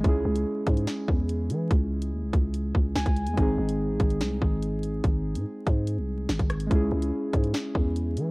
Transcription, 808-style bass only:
\new Staff \with { instrumentName = "808-style bass" } { \clef bass \time 4/4 \key cis \minor \tempo 4 = 144 cis,8 cis,8 r8 gis,8 r8 e,4 e8 | cis,4 dis,16 cis,16 cis,4 cis,8 cis,16 cis,8 e,16 | gis,,8 gis,,8. a,,16 gis,,8 bis,,8 gis,,4. | gis,,8. gis,16 r8 gis,8. bis,,8. gis,,16 gis,,8. |
cis,8 cis,8 r8 gis,8 r8 e,4 e8 | }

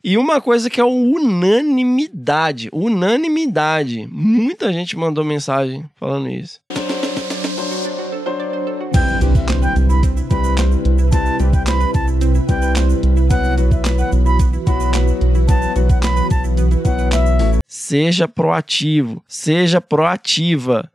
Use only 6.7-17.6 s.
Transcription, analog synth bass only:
\new Staff \with { instrumentName = "Analog synth bass" } { \clef bass \time 4/4 \key e \minor \tempo 4 = 110 r1 | r8 c,4 c,4 c,4 c,8~ | c,8 c,4 c,4 c,4 c,8~ | c,8 b,,4 b,,4 b,,4 b,,8~ |
b,,8 b,,4 b,,4 b,,4 a,,8 | }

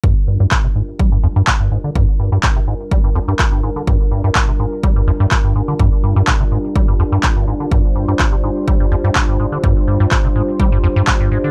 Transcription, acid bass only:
\new Staff \with { instrumentName = "Acid bass" } { \clef bass \time 4/4 \key g \phrygian \tempo 4 = 125 g,16 r16 g,16 g,16 bes,16 c16 aes,16 r16 g16 g,16 f,16 g,16 bes,16 g,16 aes,16 d16 | g,16 r16 g,16 g,16 bes,16 c16 aes,16 r16 g16 g,16 f,16 g,16 bes,16 g,16 aes,16 d16 | g,16 r16 g,16 g,16 bes,16 c16 aes,16 r16 g16 g,16 f,16 g,16 bes,16 g,16 aes,16 d16 | g,16 r16 g,16 g,16 bes,16 c16 aes,16 r16 g16 g,16 f,16 g,16 bes,16 g,16 aes,16 d16 |
g,16 r16 g,16 g,16 bes,16 c16 aes,16 r16 g16 g,16 f,16 g,16 bes,16 g,16 aes,16 d16 | g,16 r16 g,16 g,16 bes,16 c16 aes,16 r16 g16 g,16 f,16 g,16 bes,16 g,16 aes,16 d16 | }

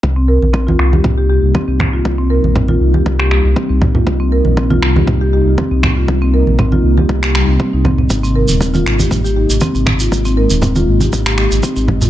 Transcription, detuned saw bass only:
\new Staff \with { instrumentName = "Detuned saw bass" } { \clef bass \time 4/4 \key c \minor \tempo 4 = 119 c,8. bes,,8. c,8 c,8. c,16 r16 c,8. | c,8. bes,,8. c,8 c,8. c,16 r16 c,8. | c,8. bes,,8. c,8 c,8. c,16 r16 c,8. | c,8. bes,,8. c,8 c,8. c,16 r16 c,8. |
aes,,8. ees,,8. aes,,8 aes,,8. aes,,16 r16 aes,,8. | aes,,8. ees,,8. aes,,8 aes,,8. aes,,16 r16 aes,,8. | }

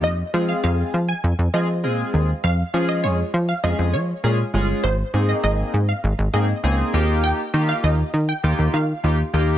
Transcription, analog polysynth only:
\new Staff \with { instrumentName = "Analog polysynth" } { \time 4/4 \key aes \major \tempo 4 = 100 r8 <aes c' f' aes'>4 r4 <aes c' f' aes'>16 r16 <aes c' f' aes'>4 | r8 <aes des' f' aes'>4 r8 <aes des' f' aes'>8 r8 <aes des' f' aes'>16 r16 <aes des' f' aes'>8 | r8 <bes c' ees' aes'>4 r4 <bes c' ees' aes'>16 r16 <bes c' ees' aes'>8 <bes ees' f' g'>8~ | <bes ees' f' g'>8 <bes ees' f' g'>4 r8 <bes ees' f' g'>8 r8 <bes ees' f' g'>16 r16 <bes ees' f' g'>8 | }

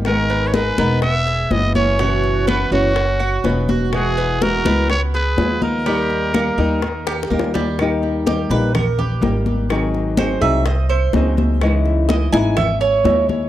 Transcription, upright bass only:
\new Staff \with { instrumentName = "Upright bass" } { \clef bass \time 4/4 \key dis \phrygian \tempo 4 = 125 gis,,4. e,,4. fis,,4~ | fis,,4. fis,,4. e,,4~ | e,,4. cis,4. dis,4~ | dis,4. dis,4. dis,4~ |
dis,4. ais,,4. gis,,4~ | gis,,4. bis,,4. cis,4~ | cis,4. gis,,4. dis,4 | }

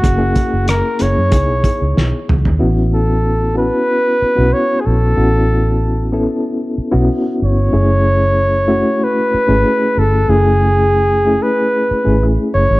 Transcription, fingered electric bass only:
\new Staff \with { instrumentName = "Fingered electric bass" } { \clef bass \time 4/4 \key a \lydian \tempo 4 = 94 fis,,8 r16 fis,,8 r16 fis,,16 fis,16 cis,16 b,,16 r16 cis,16 b,,16 r16 cis,16 dis,16 | a,,4.~ a,,16 r4 b,,16 r8 ais,,8 | a,,4.~ a,,16 r4 b,,16 r8 g,,8 | fis,,4.~ fis,,16 r4 gis,,16 r8 g,,8 |
fis,,4.~ fis,,16 r4 gis,,16 a,,16 r16 fis,,16 gis,,16 | }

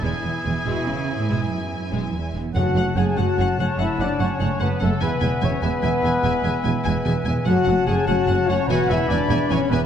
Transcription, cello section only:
\new Staff \with { instrumentName = "Cello section" } { \clef bass \time 12/8 \key e \major \tempo 4. = 98 e,8 e,8 e,8 b,8 cis8. a,16 gis,8 fis,4. e,4 | \key fis \minor fis,8 fis,8 fis,8 fis,8 fis,8 fis,8 fis,8 fis,8 fis,8 fis,8 fis,8 fis,8 | e,8 e,8 e,8 e,8 e,8 e,8 e,8 e,8 e,8 e,8 e,8 e,8 | fis,8 fis,8 fis,8 fis,8 fis,8 fis,8 e,8 e,8 e,8 e,8 e,8 e,8 | }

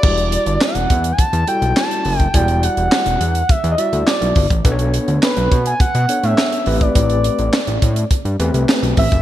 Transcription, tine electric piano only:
\new Staff \with { instrumentName = "Tine electric piano" } { \time 4/4 \key e \minor \tempo 4 = 104 << { <g' e''>16 r2. r8. | r1 | r1 | r1 | } \\ { <g e' fis' d''>4. r4 <g e' fis' a'>4 r8 | <g e' fis' d''>4. r4 <g e' fis' d''>4 r8 | <b d' a' b' cis''>4. r4 <b d' a' cis''>4 <a c' g' b'>8~ | <a c' g' b'>4 r4. <a c' g' b'>4 r8 | } >> }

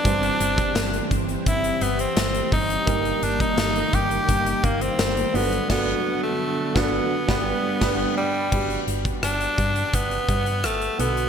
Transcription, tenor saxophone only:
\new Staff \with { instrumentName = "Tenor saxophone" } { \time 4/4 \key g \major \tempo 4 = 85 d'4. r8 e'8 b16 c'8. ees'8~ | ees'8 d'16 ees'8. g'4 bes16 c'8. b8 | b8. a8. b2 g8~ | g8 r8 d'4 b4 a8 b8 | }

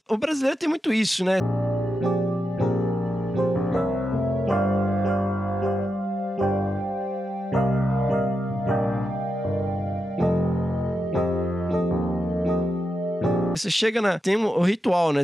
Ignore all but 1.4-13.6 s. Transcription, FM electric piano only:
\new Staff \with { instrumentName = "FM electric piano" } { \time 4/4 \key c \minor \tempo 4 = 79 <bes, f c' g' aes' d''>8 r16 <bes, f c' g' aes' d''>8 r16 <bes, f c' g' aes' bes'>8. r16 <bes, f c' g' aes' c''>8 <c c' bes' des'' e''>8. r16 | <g g' c'' d'' f''>8 r16 <g g' c'' d'' f''>8 r16 <g g' c'' d'' f''>8. r16 <g g' c'' d'' g''>4 r8 | <c g bes' d'' ees'' f''>8 r16 <c g bes' d'' ees'' f''>8 r16 <c g bes' d'' ees'' g''>4~ <c g bes' d'' ees'' g''>16 r8. <f c' g' a' ees''>8~ | <f c' g' a' ees''>8 r16 <f c' g' a' ees''>8 r16 <f c' g' a' ees''>8. r16 <f c' g' a' ees''>4 <bes, f c' g' aes' d''>8 | }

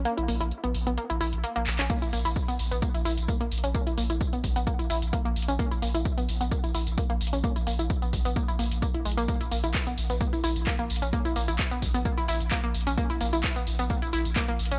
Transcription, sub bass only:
\new Staff \with { instrumentName = "Sub bass" } { \clef bass \time 4/4 \tempo 4 = 130 r16 bes,,16 bes,,16 bes,,16 r16 bes,,16 bes,,16 bes,,16 r16 bes,,16 bes,,16 bes,,16 r16 bes,,16 bes,,16 bes,,16 | r16 bes,,16 bes,,16 bes,,16 r16 bes,,16 bes,,16 bes,,16 r16 bes,,16 bes,,16 bes,,16 r16 bes,,16 bes,,16 bes,,16 | r16 bes,,16 bes,,16 bes,,16 r16 bes,,16 bes,,16 bes,,16 r16 bes,,16 bes,,16 bes,,16 r16 bes,,16 bes,,16 bes,,16 | r16 bes,,16 bes,,16 bes,,16 r16 bes,,16 bes,,16 bes,,16 r16 bes,,16 bes,,16 bes,,16 r16 bes,,16 bes,,16 bes,,16 |
r16 bes,,16 bes,,16 bes,,16 r16 bes,,16 bes,,16 bes,,16 r16 bes,,16 bes,,16 bes,,16 r16 bes,,16 bes,,16 bes,,16 | r16 bes,,16 bes,,16 bes,,16 r16 bes,,16 bes,,16 bes,,16 r16 bes,,16 bes,,16 bes,,16 r16 bes,,16 bes,,16 bes,,16 | r16 bes,,16 bes,,16 bes,,16 r16 bes,,16 bes,,16 bes,,16 r16 bes,,16 bes,,16 bes,,16 r16 bes,,16 bes,,16 bes,,16 | r16 bes,,16 bes,,16 bes,,16 r16 bes,,16 bes,,16 bes,,16 r16 bes,,16 bes,,16 bes,,16 r16 bes,,16 bes,,16 bes,,16 | }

